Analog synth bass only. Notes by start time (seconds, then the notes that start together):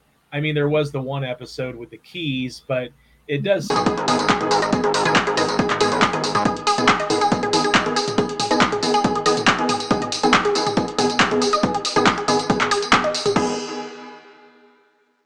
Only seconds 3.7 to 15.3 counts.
3.76 B1
3.97 G#1
4.08 G#1
4.19 G#1
4.41 G#1
4.51 G#1
4.62 G#1
4.84 G#1
4.94 G#1
5.05 G#1
5.27 G#1
5.37 G#1
5.49 G#1
5.70 G#1
5.81 G#2
5.92 A1
6.13 G#1
6.24 G#1
6.35 G#2
13.36 G#1